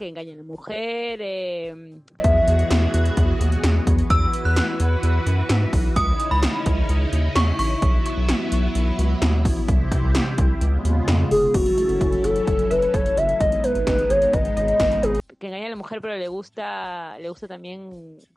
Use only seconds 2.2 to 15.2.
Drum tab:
CC |----------------|----------------|----------------|----------------|
HH |x-xxx-xxx-xxx-xx|x-x-x-x-x-x-x-o-|x-x-x-x-x-x-x-o-|x-x-x-x-x-x-x-o-|
SD |----o-------o---|----o-------o---|----o-------o---|----o-------o---|
BD |o-------o-----o-|o-------------o-|o-----o---------|o-------------o-|

CC |----------------|x---------------|----------------|
HH |x-x-x-x-x-x-x-o-|xxxxxxxxxxxxxxxx|xxxxxxxxxxxxxxxx|
SD |----o-------o---|----------------|----o-------o---|
BD |o-o---o---------|o---o---o---o---|o---o---o---o---|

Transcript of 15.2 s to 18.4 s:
que engaña a la mujer, pero le gusta, le gusta también